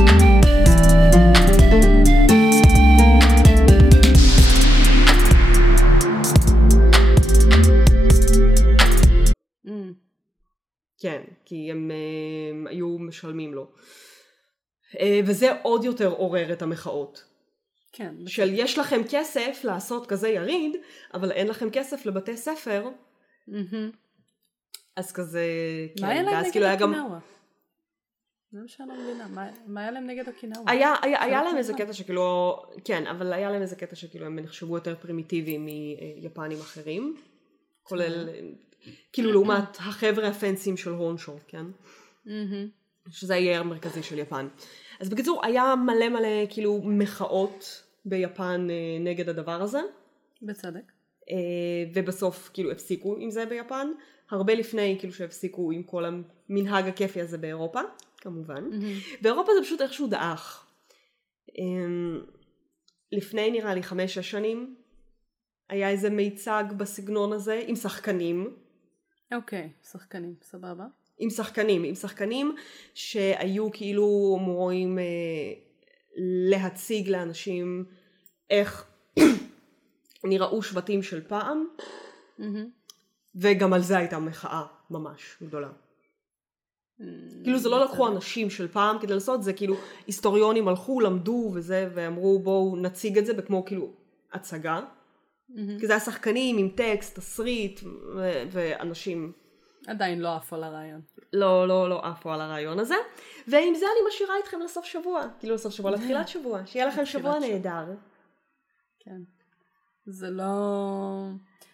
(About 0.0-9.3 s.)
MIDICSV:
0, 0, Header, 1, 7, 480
1, 0, Start_track
1, 0, Key_signature, -1, "minor"
1, 0, Tempo, 465116
1, 441, Time_signature, 4, 2, 24, 8
1, 9637, End_track
2, 0, Start_track
2, 0, Title_t, "Pan flute"
2, 0, Program_c, 0, 75
2, 0, Note_on_c, 0, 81, 86
2, 171, Note_off_c, 0, 81, 0
2, 200, Note_on_c, 0, 79, 93
2, 428, Note_off_c, 0, 79, 0
2, 442, Note_on_c, 0, 74, 119
2, 1600, Note_off_c, 0, 74, 0
2, 1640, Note_on_c, 0, 76, 80
2, 2092, Note_off_c, 0, 76, 0
2, 2120, Note_on_c, 0, 77, 87
2, 2348, Note_off_c, 0, 77, 0
2, 2359, Note_on_c, 0, 79, 127
2, 3519, Note_off_c, 0, 79, 0
2, 3561, Note_on_c, 0, 76, 88
2, 3789, Note_off_c, 0, 76, 0
2, 3800, Note_on_c, 0, 74, 84
2, 4028, Note_off_c, 0, 74, 0
2, 4040, Note_on_c, 0, 72, 80
2, 4268, Note_off_c, 0, 72, 0
2, 9637, End_track
3, 0, Start_track
3, 0, Title_t, "Nylon-string guitar"
3, 0, Program_c, 1, 24
3, 0, Note_on_c, 1, 55, 63
3, 0, Note_on_c, 1, 67, 80
3, 414, Note_off_c, 1, 67, 0
3, 418, Note_off_c, 1, 55, 0
3, 441, Note_on_c, 1, 62, 101
3, 449, Note_on_c, 1, 74, 69
3, 665, Note_off_c, 1, 62, 0
3, 670, Note_off_c, 1, 74, 0
3, 684, Note_on_c, 1, 64, 74
3, 692, Note_on_c, 1, 52, 60
3, 1134, Note_off_c, 1, 64, 0
3, 1138, Note_off_c, 1, 52, 0
3, 1159, Note_on_c, 1, 65, 82
3, 1166, Note_on_c, 1, 53, 59
3, 1498, Note_off_c, 1, 65, 0
3, 1502, Note_off_c, 1, 53, 0
3, 1517, Note_on_c, 1, 67, 77
3, 1525, Note_on_c, 1, 55, 58
3, 1743, Note_off_c, 1, 67, 0
3, 1747, Note_off_c, 1, 55, 0
3, 1766, Note_on_c, 1, 69, 96
3, 1775, Note_on_c, 1, 57, 67
3, 1876, Note_off_c, 1, 69, 0
3, 1880, Note_off_c, 1, 57, 0
3, 1883, Note_on_c, 1, 67, 90
3, 1892, Note_on_c, 1, 55, 75
3, 2106, Note_off_c, 1, 67, 0
3, 2111, Note_off_c, 1, 55, 0
3, 2359, Note_on_c, 1, 69, 103
3, 2367, Note_on_c, 1, 57, 83
3, 3039, Note_off_c, 1, 69, 0
3, 3043, Note_off_c, 1, 57, 0
3, 3079, Note_on_c, 1, 70, 74
3, 3087, Note_on_c, 1, 58, 60
3, 3531, Note_off_c, 1, 70, 0
3, 3535, Note_off_c, 1, 58, 0
3, 3559, Note_on_c, 1, 69, 90
3, 3567, Note_on_c, 1, 57, 72
3, 3784, Note_off_c, 1, 69, 0
3, 3788, Note_off_c, 1, 57, 0
3, 3798, Note_on_c, 1, 67, 81
3, 3806, Note_on_c, 1, 55, 59
3, 4251, Note_off_c, 1, 67, 0
3, 4255, Note_off_c, 1, 55, 0
3, 9637, End_track
4, 0, Start_track
4, 0, Title_t, "Ambient pad"
4, 0, Program_c, 2, 92
4, 0, Note_on_c, 2, 55, 85
4, 0, Note_on_c, 2, 60, 95
4, 421, Note_off_c, 2, 55, 0
4, 421, Note_off_c, 2, 60, 0
4, 441, Note_on_c, 2, 50, 86
4, 441, Note_on_c, 2, 62, 94
4, 2342, Note_off_c, 2, 50, 0
4, 2342, Note_off_c, 2, 62, 0
4, 2360, Note_on_c, 2, 52, 88
4, 2360, Note_on_c, 2, 62, 97
4, 2361, Note_on_c, 2, 60, 79
4, 4262, Note_off_c, 2, 52, 0
4, 4262, Note_off_c, 2, 60, 0
4, 4262, Note_off_c, 2, 62, 0
4, 4281, Note_on_c, 2, 50, 84
4, 4282, Note_on_c, 2, 57, 76
4, 4282, Note_on_c, 2, 65, 92
4, 6182, Note_off_c, 2, 50, 0
4, 6182, Note_off_c, 2, 65, 0
4, 6201, Note_on_c, 2, 67, 74
4, 6201, Note_on_c, 2, 72, 94
4, 8102, Note_off_c, 2, 67, 0
4, 8102, Note_off_c, 2, 72, 0
4, 8121, Note_on_c, 2, 50, 83
4, 8121, Note_on_c, 2, 65, 93
4, 9637, Note_off_c, 2, 50, 0
4, 9637, Note_off_c, 2, 57, 0
4, 9637, Note_off_c, 2, 65, 0
4, 9637, End_track
5, 0, Start_track
5, 0, Title_t, "808-style bass"
5, 0, Program_c, 3, 38
5, 80, Note_on_c, 3, 40, 103
5, 261, Note_on_c, 3, 33, 104
5, 276, Note_off_c, 3, 40, 0
5, 432, Note_off_c, 3, 33, 0
5, 441, Note_on_c, 3, 26, 111
5, 671, Note_off_c, 3, 26, 0
5, 681, Note_on_c, 3, 26, 108
5, 1161, Note_on_c, 3, 33, 97
5, 1176, Note_off_c, 3, 26, 0
5, 1401, Note_on_c, 3, 26, 101
5, 1416, Note_off_c, 3, 33, 0
5, 1629, Note_off_c, 3, 26, 0
5, 1641, Note_on_c, 3, 26, 106
5, 2332, Note_off_c, 3, 26, 0
5, 2720, Note_on_c, 3, 36, 105
5, 2836, Note_off_c, 3, 36, 0
5, 2841, Note_on_c, 3, 36, 107
5, 3532, Note_off_c, 3, 36, 0
5, 3561, Note_on_c, 3, 36, 108
5, 3791, Note_off_c, 3, 36, 0
5, 3801, Note_on_c, 3, 36, 110
5, 3916, Note_off_c, 3, 36, 0
5, 3920, Note_on_c, 3, 36, 102
5, 4036, Note_off_c, 3, 36, 0
5, 4041, Note_on_c, 3, 36, 105
5, 4271, Note_off_c, 3, 36, 0
5, 4281, Note_on_c, 3, 26, 111
5, 4511, Note_off_c, 3, 26, 0
5, 4521, Note_on_c, 3, 26, 101
5, 5442, Note_off_c, 3, 26, 0
5, 5481, Note_on_c, 3, 26, 104
5, 6172, Note_off_c, 3, 26, 0
5, 6560, Note_on_c, 3, 33, 100
5, 6676, Note_off_c, 3, 33, 0
5, 6680, Note_on_c, 3, 33, 107
5, 7372, Note_off_c, 3, 33, 0
5, 7401, Note_on_c, 3, 33, 109
5, 7760, Note_on_c, 3, 40, 100
5, 7776, Note_off_c, 3, 33, 0
5, 7940, Note_on_c, 3, 33, 102
5, 7956, Note_off_c, 3, 40, 0
5, 8112, Note_off_c, 3, 33, 0
5, 8120, Note_on_c, 3, 26, 110
5, 8351, Note_off_c, 3, 26, 0
5, 8360, Note_on_c, 3, 26, 106
5, 8841, Note_on_c, 3, 33, 96
5, 8856, Note_off_c, 3, 26, 0
5, 9081, Note_on_c, 3, 26, 97
5, 9096, Note_off_c, 3, 33, 0
5, 9309, Note_off_c, 3, 26, 0
5, 9321, Note_on_c, 3, 26, 106
5, 9637, Note_off_c, 3, 26, 0
5, 9637, End_track
6, 0, Start_track
6, 0, Title_t, "Downlifter"
6, 0, Program_c, 4, 103
6, 4281, Note_on_c, 4, 60, 86
6, 8121, Note_off_c, 4, 60, 0
6, 9637, End_track
7, 0, Start_track
7, 0, Title_t, "Drums"
7, 81, Note_on_c, 9, 39, 67
7, 184, Note_off_c, 9, 39, 0
7, 201, Note_on_c, 9, 42, 74
7, 304, Note_off_c, 9, 42, 0
7, 441, Note_on_c, 9, 36, 127
7, 441, Note_on_c, 9, 42, 84
7, 544, Note_off_c, 9, 36, 0
7, 544, Note_off_c, 9, 42, 0
7, 681, Note_on_c, 9, 36, 93
7, 681, Note_on_c, 9, 42, 68
7, 681, Note_on_c, 9, 46, 88
7, 741, Note_off_c, 9, 42, 0
7, 741, Note_on_c, 9, 42, 69
7, 784, Note_off_c, 9, 36, 0
7, 784, Note_off_c, 9, 46, 0
7, 801, Note_off_c, 9, 42, 0
7, 801, Note_on_c, 9, 42, 69
7, 861, Note_off_c, 9, 42, 0
7, 861, Note_on_c, 9, 42, 68
7, 921, Note_off_c, 9, 42, 0
7, 921, Note_on_c, 9, 42, 82
7, 1024, Note_off_c, 9, 42, 0
7, 1161, Note_on_c, 9, 42, 80
7, 1264, Note_off_c, 9, 42, 0
7, 1401, Note_on_c, 9, 39, 123
7, 1401, Note_on_c, 9, 42, 45
7, 1461, Note_off_c, 9, 42, 0
7, 1461, Note_on_c, 9, 42, 57
7, 1504, Note_off_c, 9, 39, 0
7, 1520, Note_off_c, 9, 42, 0
7, 1520, Note_on_c, 9, 42, 64
7, 1580, Note_off_c, 9, 42, 0
7, 1580, Note_on_c, 9, 42, 73
7, 1640, Note_off_c, 9, 42, 0
7, 1640, Note_on_c, 9, 42, 78
7, 1641, Note_on_c, 9, 36, 90
7, 1743, Note_off_c, 9, 42, 0
7, 1744, Note_off_c, 9, 36, 0
7, 1880, Note_on_c, 9, 42, 69
7, 1984, Note_off_c, 9, 42, 0
7, 2120, Note_on_c, 9, 42, 68
7, 2224, Note_off_c, 9, 42, 0
7, 2360, Note_on_c, 9, 42, 88
7, 2464, Note_off_c, 9, 42, 0
7, 2601, Note_on_c, 9, 42, 50
7, 2601, Note_on_c, 9, 46, 89
7, 2660, Note_off_c, 9, 42, 0
7, 2660, Note_on_c, 9, 42, 62
7, 2704, Note_off_c, 9, 46, 0
7, 2720, Note_off_c, 9, 42, 0
7, 2720, Note_on_c, 9, 36, 103
7, 2720, Note_on_c, 9, 42, 71
7, 2781, Note_off_c, 9, 42, 0
7, 2781, Note_on_c, 9, 42, 80
7, 2823, Note_off_c, 9, 36, 0
7, 2841, Note_off_c, 9, 42, 0
7, 2841, Note_on_c, 9, 42, 84
7, 2944, Note_off_c, 9, 42, 0
7, 3081, Note_on_c, 9, 42, 86
7, 3184, Note_off_c, 9, 42, 0
7, 3321, Note_on_c, 9, 39, 124
7, 3321, Note_on_c, 9, 42, 62
7, 3401, Note_off_c, 9, 42, 0
7, 3401, Note_on_c, 9, 42, 61
7, 3425, Note_off_c, 9, 39, 0
7, 3481, Note_off_c, 9, 42, 0
7, 3481, Note_on_c, 9, 42, 60
7, 3560, Note_off_c, 9, 42, 0
7, 3560, Note_on_c, 9, 42, 77
7, 3561, Note_on_c, 9, 36, 91
7, 3664, Note_off_c, 9, 36, 0
7, 3664, Note_off_c, 9, 42, 0
7, 3681, Note_on_c, 9, 42, 47
7, 3784, Note_off_c, 9, 42, 0
7, 3800, Note_on_c, 9, 42, 68
7, 3801, Note_on_c, 9, 36, 66
7, 3903, Note_off_c, 9, 42, 0
7, 3904, Note_off_c, 9, 36, 0
7, 3921, Note_on_c, 9, 36, 67
7, 4024, Note_off_c, 9, 36, 0
7, 4040, Note_on_c, 9, 42, 77
7, 4041, Note_on_c, 9, 36, 98
7, 4144, Note_off_c, 9, 36, 0
7, 4144, Note_off_c, 9, 42, 0
7, 4160, Note_on_c, 9, 38, 101
7, 4264, Note_off_c, 9, 38, 0
7, 4281, Note_on_c, 9, 36, 119
7, 4281, Note_on_c, 9, 42, 84
7, 4384, Note_off_c, 9, 36, 0
7, 4384, Note_off_c, 9, 42, 0
7, 4520, Note_on_c, 9, 42, 67
7, 4520, Note_on_c, 9, 46, 83
7, 4521, Note_on_c, 9, 36, 93
7, 4581, Note_off_c, 9, 42, 0
7, 4581, Note_on_c, 9, 42, 65
7, 4624, Note_off_c, 9, 36, 0
7, 4624, Note_off_c, 9, 46, 0
7, 4641, Note_off_c, 9, 42, 0
7, 4641, Note_on_c, 9, 42, 64
7, 4701, Note_off_c, 9, 42, 0
7, 4701, Note_on_c, 9, 42, 63
7, 4761, Note_off_c, 9, 42, 0
7, 4761, Note_on_c, 9, 42, 80
7, 4864, Note_off_c, 9, 42, 0
7, 5001, Note_on_c, 9, 42, 81
7, 5104, Note_off_c, 9, 42, 0
7, 5240, Note_on_c, 9, 42, 42
7, 5241, Note_on_c, 9, 39, 120
7, 5301, Note_off_c, 9, 42, 0
7, 5301, Note_on_c, 9, 42, 54
7, 5344, Note_off_c, 9, 39, 0
7, 5361, Note_off_c, 9, 42, 0
7, 5361, Note_on_c, 9, 42, 64
7, 5421, Note_off_c, 9, 42, 0
7, 5421, Note_on_c, 9, 42, 70
7, 5480, Note_off_c, 9, 42, 0
7, 5480, Note_on_c, 9, 42, 77
7, 5481, Note_on_c, 9, 36, 87
7, 5584, Note_off_c, 9, 36, 0
7, 5584, Note_off_c, 9, 42, 0
7, 5720, Note_on_c, 9, 42, 69
7, 5824, Note_off_c, 9, 42, 0
7, 5960, Note_on_c, 9, 42, 67
7, 6064, Note_off_c, 9, 42, 0
7, 6201, Note_on_c, 9, 42, 80
7, 6304, Note_off_c, 9, 42, 0
7, 6440, Note_on_c, 9, 42, 48
7, 6440, Note_on_c, 9, 46, 82
7, 6500, Note_off_c, 9, 42, 0
7, 6500, Note_on_c, 9, 42, 62
7, 6544, Note_off_c, 9, 46, 0
7, 6560, Note_off_c, 9, 42, 0
7, 6560, Note_on_c, 9, 36, 97
7, 6560, Note_on_c, 9, 42, 69
7, 6620, Note_off_c, 9, 42, 0
7, 6620, Note_on_c, 9, 42, 77
7, 6663, Note_off_c, 9, 36, 0
7, 6681, Note_off_c, 9, 42, 0
7, 6681, Note_on_c, 9, 42, 82
7, 6784, Note_off_c, 9, 42, 0
7, 6920, Note_on_c, 9, 42, 78
7, 7024, Note_off_c, 9, 42, 0
7, 7160, Note_on_c, 9, 42, 70
7, 7161, Note_on_c, 9, 39, 115
7, 7264, Note_off_c, 9, 39, 0
7, 7264, Note_off_c, 9, 42, 0
7, 7400, Note_on_c, 9, 42, 47
7, 7401, Note_on_c, 9, 36, 87
7, 7460, Note_off_c, 9, 42, 0
7, 7460, Note_on_c, 9, 42, 56
7, 7504, Note_off_c, 9, 36, 0
7, 7520, Note_off_c, 9, 42, 0
7, 7520, Note_on_c, 9, 42, 70
7, 7580, Note_off_c, 9, 42, 0
7, 7580, Note_on_c, 9, 42, 78
7, 7640, Note_off_c, 9, 42, 0
7, 7640, Note_on_c, 9, 42, 68
7, 7743, Note_off_c, 9, 42, 0
7, 7760, Note_on_c, 9, 39, 65
7, 7863, Note_off_c, 9, 39, 0
7, 7880, Note_on_c, 9, 42, 74
7, 7983, Note_off_c, 9, 42, 0
7, 8120, Note_on_c, 9, 36, 123
7, 8120, Note_on_c, 9, 42, 83
7, 8223, Note_off_c, 9, 36, 0
7, 8223, Note_off_c, 9, 42, 0
7, 8360, Note_on_c, 9, 42, 68
7, 8360, Note_on_c, 9, 46, 82
7, 8361, Note_on_c, 9, 36, 93
7, 8420, Note_off_c, 9, 42, 0
7, 8420, Note_on_c, 9, 42, 68
7, 8463, Note_off_c, 9, 46, 0
7, 8464, Note_off_c, 9, 36, 0
7, 8480, Note_off_c, 9, 42, 0
7, 8480, Note_on_c, 9, 42, 64
7, 8541, Note_off_c, 9, 42, 0
7, 8541, Note_on_c, 9, 42, 68
7, 8600, Note_off_c, 9, 42, 0
7, 8600, Note_on_c, 9, 42, 81
7, 8704, Note_off_c, 9, 42, 0
7, 8841, Note_on_c, 9, 42, 81
7, 8944, Note_off_c, 9, 42, 0
7, 9081, Note_on_c, 9, 39, 122
7, 9081, Note_on_c, 9, 42, 44
7, 9141, Note_off_c, 9, 42, 0
7, 9141, Note_on_c, 9, 42, 53
7, 9184, Note_off_c, 9, 39, 0
7, 9201, Note_off_c, 9, 42, 0
7, 9201, Note_on_c, 9, 42, 64
7, 9261, Note_off_c, 9, 42, 0
7, 9261, Note_on_c, 9, 42, 73
7, 9321, Note_off_c, 9, 42, 0
7, 9321, Note_on_c, 9, 36, 87
7, 9321, Note_on_c, 9, 42, 75
7, 9424, Note_off_c, 9, 36, 0
7, 9424, Note_off_c, 9, 42, 0
7, 9561, Note_on_c, 9, 42, 68
7, 9637, Note_off_c, 9, 42, 0
7, 9637, End_track
0, 0, End_of_file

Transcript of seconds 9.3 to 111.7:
מהמם. כן, כי הם, אה, הם היו משלמים לו. אה, וזה עוד יותר עורר את המחאות. כן. של יש לכם כסף לעשות כזה יריד, אבל אין לכם כסף לבתי ספר, מהמם. אז כזה... מה כן, היה להם נגד כאילו אוקינאווה? זה מה שאני לא מבינה, מה- מה היה להם נגד אוקינאווה? היה, היה, היה להם איזה. קטע שכאילו, כן, אבל היה להם איזה קטע שכאילו הם נחשבו יותר פרימיטיביים מיפנים אחרים, כולל, כאילו לעומת החבר'ה הפנסים של הונשו, כן? שזה היער המרכזי של יפן. אז בקיצור, היה מלא מלא כאילו מחאות ביפן אה, נגד הדבר הזה, בצדק. אה, ובסוף כאילו הפסיקו עם זה ביפן, הרבה לפני כאילו שהפסיקו עם כל המנהג הכיפי הזה באירופה, כמובן. באירופה זה פשוט איכשהו דעך. אמ, לפני נראה לי חמש-שש שנים, היה איזה מיצג בסגנון הזה עם שחקנים, אוקיי, שחקנים, סבבה. עם שחקנים, עם שחקנים שהיו כאילו אמורים אה, להציג לאנשים איך נראו שבטים של פעם, מהמם. וגם על זה הייתה מחאה ממש גדולה. כאילו זה לא לקחו אנשים של פעם כדי לעשות זה, כאילו היסטוריונים הלכו, למדו וזה, ואמרו בואו נציג את זה בכמו כאילו הצגה. מהמם. כי זה היה שחקנים עם טקסט, תסריט, ואנשים עדיין לא עפו על הרעיון. לא, לא, לא עפו על הרעיון הזה. ועם זה אני משאירה אתכם לסוף שבוע. כאילו לסוף שבוע, לתחילת שבוע. שיהיה לכם שבוע. נהדר. כן. זה לא...